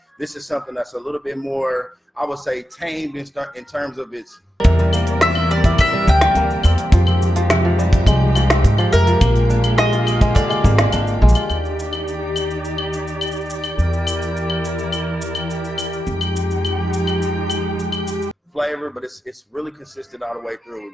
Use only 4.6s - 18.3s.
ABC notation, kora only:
X:1
M:4/4
L:1/16
Q:1/4=105
K:Eb
V:1 name="Kora" clef=bass
C, G, B,2 C2 G, =E z G, C, G, B,2 C2 | F, C z F, C, F, G,2 A,2 F, C z F, C, F, | B,2 D2 A, F z A, D, A, B,2 D2 A, F | z16 |
z16 | z16 |]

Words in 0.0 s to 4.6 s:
this is something that's a little bit more, I would say, tamed in, st- in terms of its